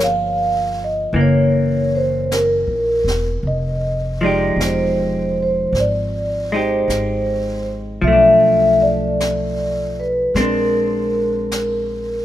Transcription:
0.00 1.09 G1 medium
0.00 1.14 F3 soft
0.00 1.15 A#3 soft
0.00 1.17 C#4 soft
0.00 0.76 F5 medium
0.00 brush sweep soft
0.00 snare soft
0.00 hi-hat pedal soft
0.84 1.19 D#5 medium
1.13 2.63 F#1 medium
1.13 3.44 E3 soft
1.13 3.45 A#3 soft
1.13 brush sweep soft
1.21 1.97 C#5 medium
1.95 2.29 C5 medium
2.31 3.23 A#4 medium
2.31 brush sweep soft
2.31 snare soft
2.31 hi-hat pedal soft
2.67 3.03 A#1 soft
3.04 3.41 E1 medium
3.04 snare soft
3.43 4.54 F1 medium
3.43 brush sweep soft
3.47 4.25 D#5 medium
4.21 8.00 F3 soft
4.21 6.51 G#3 soft
4.21 6.53 D#4 soft
4.21 4.61 D5 medium
4.26 6.55 G4 soft
4.56 5.68 E1 medium
4.60 5.41 C5 medium
4.60 brush sweep soft
4.60 snare soft
4.60 hi-hat pedal soft
5.43 5.77 C5 medium
5.72 6.84 G#1 medium
5.72 brush sweep soft
5.72 snare soft
5.80 6.51 D5 medium
6.52 8.04 G#3 soft
6.52 8.05 D#4 soft
6.52 8.06 G4 soft
6.52 7.65 C5 medium
6.88 7.99 G#1 medium
6.88 brush sweep soft
6.88 snare soft
6.88 hi-hat pedal soft
8.02 10.29 B1 medium
8.02 10.33 F3 soft
8.02 8.83 E5 medium
8.02 brush sweep soft
8.08 10.36 A3 soft
8.12 10.39 D4 soft
8.82 10.02 D5 medium
9.20 brush sweep soft
9.20 snare soft
9.20 hi-hat pedal soft
10.00 10.32 B4 medium
10.34 12.24 A#1 medium
10.34 12.24 G#3 soft
10.34 12.24 C4 soft
10.34 10.37 G#4 soft
10.34 12.24 A#4 medium
10.34 brush sweep soft
10.34 snare soft
10.40 12.24 D4 soft
11.52 brush sweep soft
11.52 snare soft
11.52 hi-hat pedal soft

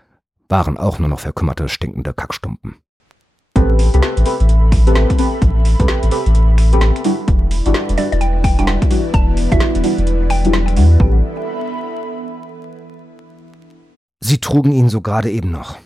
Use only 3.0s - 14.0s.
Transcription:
3.56 3.89 A1 loud
3.56 3.88 C4 loud
3.56 3.88 G4 loud
3.56 3.88 A4 medium
3.56 7.87 A4 medium
3.56 3.88 B4 loud
3.56 kick loud
3.56 closed hi-hat medium
3.74 8.29 E5 medium
3.79 open hi-hat loud
3.94 4.01 C2 medium
3.94 4.24 C4 medium
3.94 4.24 G4 medium
3.94 4.23 A4 medium
3.94 4.24 B4 loud
3.94 closed hi-hat medium
4.02 snare loud
4.17 4.24 A1 medium
4.17 closed hi-hat medium
4.24 4.35 C4 medium
4.24 4.35 G4 medium
4.24 4.35 A4 medium
4.24 4.35 B4 medium
4.24 7.84 B5 medium
4.24 open hi-hat loud
4.40 5.05 A1 loud
4.40 closed hi-hat soft
4.49 closed hi-hat medium
4.72 finger snap medium
4.72 kick loud
4.72 open hi-hat loud
4.87 5.16 C4 medium
4.87 5.16 G4 medium
4.87 5.16 A4 medium
4.87 5.17 B4 loud
4.87 closed hi-hat medium
4.95 snare loud
5.10 finger snap soft
5.10 kick loud
5.10 closed hi-hat medium
5.18 5.28 C4 medium
5.18 5.28 G4 medium
5.18 5.28 A4 medium
5.18 5.28 B4 medium
5.18 open hi-hat loud
5.42 5.75 A1 loud
5.42 kick loud
5.42 closed hi-hat medium
5.65 open hi-hat loud
5.80 5.87 C2 medium
5.80 6.09 C4 medium
5.80 6.10 G4 medium
5.80 6.09 A4 medium
5.80 6.10 B4 medium
5.80 kick loud
5.80 closed hi-hat medium
5.88 snare loud
6.03 6.10 A1 medium
6.03 closed hi-hat medium
6.11 6.21 C4 medium
6.11 6.21 G4 medium
6.11 6.21 A4 medium
6.11 6.21 B4 medium
6.11 open hi-hat loud
6.26 6.91 A1 loud
6.26 closed hi-hat soft
6.35 closed hi-hat medium
6.58 finger snap medium
6.58 open hi-hat loud
6.73 7.03 C4 medium
6.73 7.03 G4 medium
6.73 7.03 A4 medium
6.73 7.03 B4 loud
6.73 closed hi-hat medium
6.81 snare loud
6.96 finger snap soft
6.96 closed hi-hat medium
7.04 7.14 G3 medium
7.04 7.14 D4 medium
7.04 11.00 E4 loud
7.04 7.14 E4 medium
7.04 7.14 F#4 medium
7.04 open hi-hat loud
7.28 7.61 E1 loud
7.28 10.96 E3 medium
7.28 10.96 B3 medium
7.28 10.96 D4 medium
7.28 10.96 E4 loud
7.28 kick loud
7.28 closed hi-hat medium
7.46 11.00 D5 medium
7.51 open hi-hat loud
7.57 11.00 B4 medium
7.66 7.73 G1 medium
7.66 7.96 G3 medium
7.66 7.96 D4 medium
7.66 7.96 E4 medium
7.66 7.96 F#4 medium
7.66 closed hi-hat medium
7.74 snare loud
7.89 7.96 E1 medium
7.89 closed hi-hat medium
7.98 8.07 G3 medium
7.98 8.07 D4 medium
7.98 8.07 E4 medium
7.98 8.07 F#4 medium
7.98 8.07 D5 medium
7.98 open hi-hat loud
8.12 8.77 E1 loud
8.12 8.18 D5 medium
8.12 closed hi-hat soft
8.21 8.37 G5 loud
8.21 closed hi-hat medium
8.44 8.54 G5 medium
8.44 finger snap medium
8.44 kick loud
8.44 open hi-hat loud
8.59 8.89 G3 medium
8.59 8.89 D4 medium
8.59 8.89 E4 medium
8.59 8.89 F#4 loud
8.59 8.64 G5 medium
8.59 closed hi-hat medium
8.67 snare loud
8.82 finger snap soft
8.82 kick loud
8.82 closed hi-hat medium
8.91 9.00 G3 medium
8.91 9.00 D4 medium
8.91 9.00 E4 medium
8.91 9.00 F#4 loud
8.91 open hi-hat loud
9.14 9.47 E1 loud
9.14 9.31 A5 medium
9.14 kick loud
9.14 closed hi-hat medium
9.37 open hi-hat loud
9.52 9.59 G1 medium
9.52 9.82 G3 medium
9.52 9.82 D4 medium
9.52 9.82 E4 medium
9.52 9.82 F#4 medium
9.52 9.98 E5 loud
9.52 kick loud
9.52 closed hi-hat medium
9.60 snare loud
9.75 9.82 E1 medium
9.75 closed hi-hat medium
9.84 9.93 G3 medium
9.84 9.93 D4 medium
9.84 9.93 E4 medium
9.84 9.93 F#4 medium
9.84 open hi-hat loud
9.98 10.78 E1 loud
9.98 closed hi-hat soft
10.07 closed hi-hat medium
10.30 10.97 G5 medium
10.30 finger snap medium
10.30 open hi-hat loud
10.45 10.75 F#3 loud
10.45 10.75 G3 medium
10.45 10.75 D4 medium
10.45 10.75 E4 medium
10.45 closed hi-hat medium
10.53 snare loud
10.68 finger snap soft
10.68 closed hi-hat medium
10.77 10.96 E2 loud
10.77 10.86 G3 medium
10.77 10.86 D4 medium
10.77 10.86 E4 medium
10.77 10.86 F#4 loud
10.77 open hi-hat loud
11.00 11.22 A1 loud
11.00 11.18 C4 medium
11.00 11.18 G4 medium
11.00 12.82 A4 medium
11.00 11.18 A4 medium
11.00 11.18 B4 loud
11.00 kick loud
11.09 12.82 E5 medium
11.16 12.82 B5 medium

